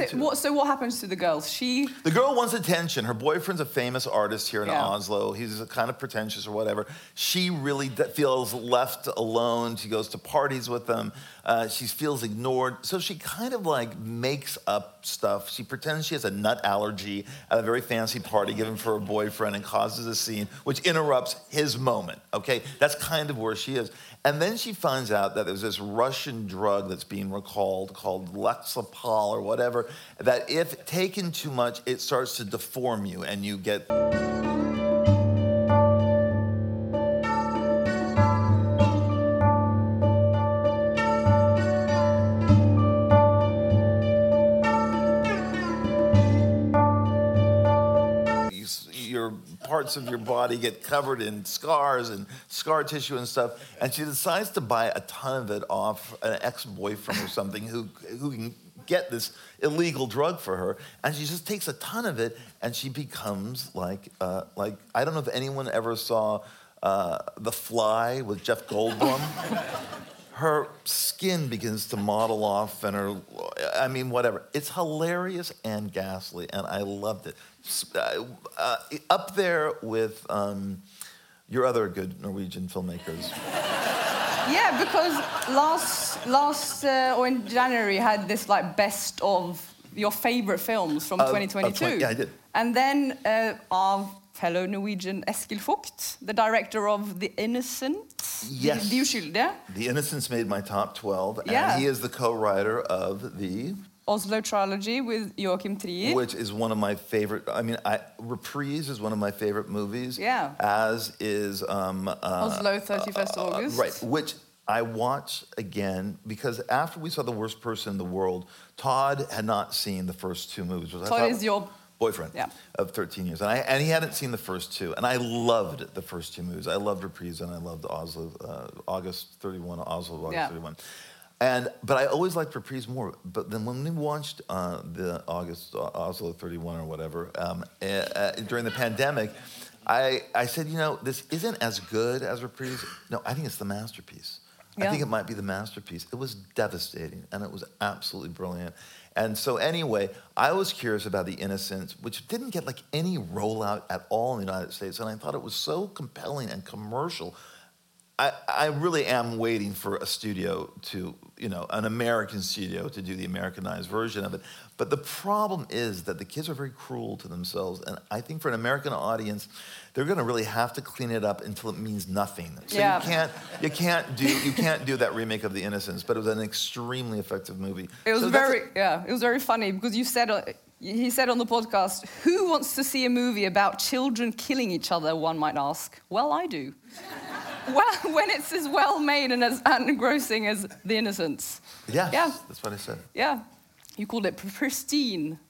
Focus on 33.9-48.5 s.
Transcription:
Already playing: D2 A2 A4 D5
33.97 tabla te
34.12 F#4, tabla ke
34.29 tabla te
34.43 D4, tabla te
34.61 E4, tabla te
34.74 D5, tabla ke
34.91 tabla te
35.06 D2 A2 D4, tabla tin, tabla ge
35.37 D5
35.68 D5, tabla na, tabla ge
35.99 D5
36.31 tabla tin, tabla ge
36.93 D5, tabla tin
37.23 A4, tabla na
37.55 D5, tabla te
37.70 tabla te
37.85 F#4, tabla ke
38.01 tabla te
38.16 E4, tabla na, tabla ge
38.48 tabla ge
38.57 D4
38.79 D4, tabla tin, tabla ge
39.11 D5
39.41 tabla na, tabla ge
39.72 tabla ge
40.02 D5, tabla tin, tabla ge
40.33 D5, tabla na
40.64 D5, tabla tin
40.95 A4 D5
41.26 D5, tabla na, tabla ge
41.56 F#4 D5, tabla te
41.87 E4 D5, tabla na, tabla ge
42.19 tabla ge
42.41 E4
42.48 D2 A2 D4, tabla tin, tabla ge
42.79 D5
43.10 D5, tabla na, tabla ge
43.41 D5, tabla te
43.70 D5, tabla tin, tabla ge
44.02 D5
44.32 D5, tabla tin
44.62 A4, tabla na
44.93 D5, tabla te
45.08 tabla te
45.23 F#4, tabla ke
45.38 tabla te
45.53 F4, tabla te
45.69 E4, tabla te
45.84 D5, tabla ke
45.99 tabla te
46.13 C#4, tabla tin, tabla ge
46.37 D4
46.74 tabla na, tabla ge
47.05 D5
47.34 D5, tabla tin, tabla ge
47.65 D5, tabla na
47.95 D5, tabla tin
48.26 A4, tabla na

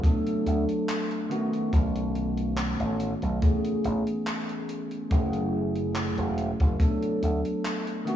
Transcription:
0.03 F#3 A3 B3 D4 A4, kick, closed hi-hat
0.27 closed hi-hat
0.46 D2, closed hi-hat
0.69 closed hi-hat
0.89 clap, closed hi-hat
1.11 closed hi-hat
1.29 D#3 A3 B3 C#4 F#4, closed hi-hat
1.53 closed hi-hat
1.73 B1, kick, closed hi-hat
1.96 closed hi-hat
2.15 closed hi-hat
2.37 closed hi-hat
2.57 clap, closed hi-hat
2.80 A1, closed hi-hat
3.00 closed hi-hat
3.22 B1, closed hi-hat
3.41 E3 A3 B3 C#4 G#4, kick, closed hi-hat
3.65 closed hi-hat
3.84 A1, closed hi-hat
4.07 closed hi-hat
4.27 clap, closed hi-hat
4.49 closed hi-hat
4.69 closed hi-hat
4.91 closed hi-hat
5.10 F#1 F#3 A3 C#4 E4 G#4, kick, closed hi-hat
5.33 closed hi-hat
5.76 closed hi-hat
5.95 clap, closed hi-hat
6.18 E1, closed hi-hat
6.38 closed hi-hat
6.60 F#1, kick, closed hi-hat
6.79 F#3 A3 B3 D4 A4, kick, closed hi-hat
7.03 closed hi-hat
7.23 D2, closed hi-hat
7.45 closed hi-hat
7.65 clap, closed hi-hat
7.87 closed hi-hat
8.05 D#3 A3 B3 C#4 F#4, closed hi-hat

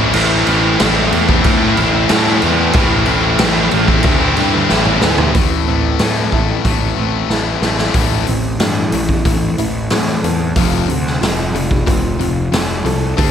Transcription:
Already playing: A1 A2 E3 A3
0.00 A3 C4 E4
0.14 A1 A2 E3 A3 C4 E4, crash
0.46 A1 E3 A3 C4 E4, crash
0.64 A3 C4 E4
0.79 A1 A2 E3 A3 C4 E4, snare, crash
1.12 E2, muted distorted electric guitar stroke, crash
1.27 A3 C4 E4, muted distorted electric guitar stroke, kick
1.44 A2, kick, crash
1.60 A3 C4 E4
1.76 A1 E3 A3 C4 E4, crash
1.92 A3 C4 E4, muted distorted electric guitar stroke
2.08 A2 E3 A3 C4 E4, snare, crash
2.25 A3 C4 E4, snare
2.41 E2 E3 A3 C4 E4, crash
2.58 A3 C4 E4
2.73 A1 A2 E3 A3 C4 E4, kick, crash
3.06 A1 E3 A3 C4 E4, crash
3.23 A3 C4 E4
3.39 A1 A2 E3 A3 C4 E4, snare, crash
3.71 A1 E3 A3, muted distorted electric guitar stroke, crash
3.76 A2
3.87 A3 C4 E4, muted distorted electric guitar stroke, kick
4.03 D2, kick, crash
4.20 A3 C4 E4
4.36 G2 E3 A3 C4 E4, crash
4.52 A3 C4 E4, muted distorted electric guitar stroke
4.69 A1 A2 E3 A3 C4 E4, snare
4.85 A3 C4 E4, mid tom
5.01 D2 E3 A3 C4 E4, snare
5.18 A3 C4 E4, floor tom
5.34 A1 A2 E3 A3, kick, open hi-hat
5.67 A1 A2 E3 A3 C4
5.99 A2 E3 A3 A4, snare, open hi-hat
6.32 A1 A2 E3 A3 E4, kick
6.64 A1 A2 E3 A3, kick, open hi-hat
6.96 A1 A2 E3 A3 C4
7.29 A1 A2 E3 A3 E4, snare
7.61 A1 A2 E3 A3 C4, snare
7.78 snare
7.94 A1 A2 E3 A3, kick, open hi-hat
8.27 A1 A2 E3 C4, open hi-hat
8.59 G2 A2 E3 E4, snare, open hi-hat
8.92 A1 A2 E3 A3, open hi-hat
9.09 kick
9.25 A1 A2 E3 C4, kick, open hi-hat
9.58 A1 A2 E3 E4, open hi-hat
9.90 A2 E3 C4, snare, open hi-hat
10.07 snare
10.23 E2 A2 E3 A4, open hi-hat
10.56 F1 F2 C3 F3, kick, open hi-hat
10.88 D2 F2 C3 C4, open hi-hat
11.07 snare
11.21 F1 F2 C3 F4, snare, open hi-hat
11.52 F1 F2 C3 G3, open hi-hat
11.71 kick
11.86 F1 F2 C3 C4, kick, open hi-hat
12.19 F1 F2 C3 F4, open hi-hat
12.52 F1 F2 C3 C4, snare, open hi-hat
12.84 C2 F2 C3 A4, open hi-hat
13.17 D2 D3 A3 D4, kick, open hi-hat

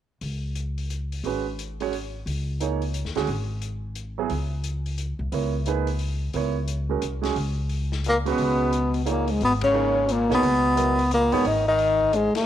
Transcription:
0.21 C#2, open hi-hat
0.55 closed hi-hat
0.78 open hi-hat
0.90 closed hi-hat
1.12 open hi-hat
1.24 G#1 G#3 C#4 F#4 B4, open hi-hat
1.59 closed hi-hat
1.80 G#3 C#4 F#4 C#5, open hi-hat
1.93 open hi-hat
2.26 C#2, open hi-hat
2.60 A#3 D#4 G#4 C#5, closed hi-hat
2.82 open hi-hat
2.94 closed hi-hat
3.05 D#2, snare
3.15 D2 G#3 C#4 F#4 G#4, snare, open hi-hat
3.27 G#1, open hi-hat
3.62 closed hi-hat
3.95 closed hi-hat
4.18 F#3 B3 E4 G#4
4.30 C#2, open hi-hat
4.64 closed hi-hat
4.86 open hi-hat
4.98 closed hi-hat
5.19 C2
5.32 C#2 B3 E4 A#4 C#5, open hi-hat
5.66 A#3 D#4 G#4 B4, closed hi-hat
5.87 open hi-hat
5.99 open hi-hat
6.34 C#2 B3 E4 A#4 C#5, open hi-hat
6.68 closed hi-hat
6.89 G#3 C#4 F#4 A#4
7.02 C2, closed hi-hat
7.22 G#3 C#4 F#4 G#4, snare, open hi-hat
7.36 C#2, open hi-hat
7.69 open hi-hat
7.92 snare
8.04 A#2, closed hi-hat
8.08 A#3
8.25 B2 G#3 C#4 F#4 B4, open hi-hat
8.30 B3
8.38 C#2, open hi-hat
8.73 closed hi-hat
8.94 open hi-hat
9.05 A#2 A#3 D#4 G#4 C#5, closed hi-hat
9.10 A#3
9.28 G#2 G#3, open hi-hat
9.41 G#1 B2 B3, open hi-hat
9.61 C#3 C#4, kick, ride
9.73 A#3 D#4 G#4 C#5
10.08 A#2 A#3, closed hi-hat
10.29 B1 B2 A#3 D#4 G#4 C#5, snare
10.34 B3
10.42 C#2, open hi-hat
10.75 F#3 B3 E4 A#4, closed hi-hat
10.99 open hi-hat
11.11 A#2 A#3, closed hi-hat
11.32 G#2 B2 A#3 B3 D#4 G#4 C#5, open hi-hat
11.45 G#1 D#3 D#4, open hi-hat
11.68 D#3 D#4
11.79 open hi-hat
12.01 kick
12.13 G#2 G#3, closed hi-hat
12.34 A#2 A#3, muted upright bass stroke, snare, ride

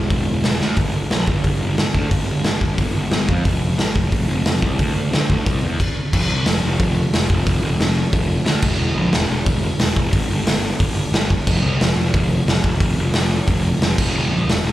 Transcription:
0.10 E1, kick, open hi-hat
0.28 E1
0.44 E1, snare, open hi-hat
0.60 D2, snare
0.76 G1, kick, open hi-hat
1.10 A#1, snare, open hi-hat
1.27 G1, kick
1.44 G1, kick, open hi-hat
1.62 G1
1.77 G1, snare, open hi-hat
1.94 D2, kick
2.11 G1, kick, open hi-hat
2.28 G1
2.44 G1, snare, open hi-hat
2.61 G1, kick
2.78 G1, kick, open hi-hat
2.94 G1
3.10 G1, snare, open hi-hat
3.28 F2, kick
3.45 F1, kick, open hi-hat
3.77 A1, snare, open hi-hat
3.95 F1, kick
4.12 F1, kick, open hi-hat
4.28 F1
4.45 F1, snare, open hi-hat
4.62 C2, kick
4.79 D2, kick, open hi-hat
4.95 D2
5.11 D2, snare, open hi-hat
5.30 D2, kick
5.46 C2, kick, open hi-hat
5.62 E2
5.80 kick, crash
6.13 F1, kick, crash
6.29 C2
6.46 F1, snare, open hi-hat
6.63 F1
6.79 F1, kick, open hi-hat
7.13 F1, snare, open hi-hat
7.29 F1, kick
7.46 F1, kick, open hi-hat
7.62 F1
7.78 F1, snare, open hi-hat
8.13 F1, kick, open hi-hat
8.45 D2, snare, open hi-hat
8.62 E1, kick, crash
8.78 E1
8.95 A#1
9.12 E1, snare, open hi-hat
9.28 E1
9.46 E1, kick, open hi-hat
9.79 E1, snare, open hi-hat
9.96 E1, kick
10.13 G1, kick, open hi-hat
10.31 G1
10.47 G1, snare, open hi-hat
10.80 G1, kick, open hi-hat
11.12 G1, snare, open hi-hat
11.30 kick
11.47 F1, kick, crash
11.62 C2
11.79 F1, snare, open hi-hat
11.96 F1
12.14 F1, kick, open hi-hat
12.47 F1, snare, open hi-hat
12.64 F1, kick
12.80 F1, kick, open hi-hat
12.97 F1
13.14 F1, snare, open hi-hat
13.47 F1, kick, open hi-hat
13.81 F1, snare, open hi-hat
13.98 E1, kick, crash
14.14 E1
14.30 A#1
14.46 E1, snare, open hi-hat
14.63 E1

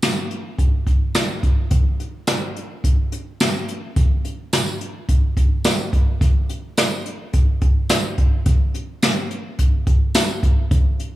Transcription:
0.02 snare, closed hi-hat, tambourine
0.31 closed hi-hat
0.58 kick, closed hi-hat
0.87 kick, closed hi-hat
1.15 snare, closed hi-hat, tambourine
1.43 kick, closed hi-hat
1.71 kick, closed hi-hat
2.00 closed hi-hat
2.27 snare, closed hi-hat, tambourine
2.56 closed hi-hat
2.84 kick, closed hi-hat
3.12 closed hi-hat
3.40 snare, closed hi-hat, tambourine
3.68 closed hi-hat
3.96 kick, closed hi-hat
4.25 closed hi-hat
4.53 snare, closed hi-hat, tambourine
4.81 closed hi-hat
5.09 kick, closed hi-hat
5.37 kick, closed hi-hat
5.64 snare, closed hi-hat, tambourine
5.93 kick, closed hi-hat
6.21 kick, closed hi-hat
6.49 closed hi-hat
6.77 snare, closed hi-hat, tambourine
7.06 closed hi-hat
7.33 kick, closed hi-hat
7.61 kick, closed hi-hat
7.89 snare, closed hi-hat, tambourine
8.18 kick, closed hi-hat
8.46 kick, closed hi-hat
8.74 closed hi-hat
9.02 snare, closed hi-hat, tambourine
9.31 closed hi-hat
9.59 kick, closed hi-hat
9.87 kick, closed hi-hat
10.15 snare, closed hi-hat, tambourine
10.43 kick, closed hi-hat
10.71 kick, closed hi-hat
10.99 closed hi-hat

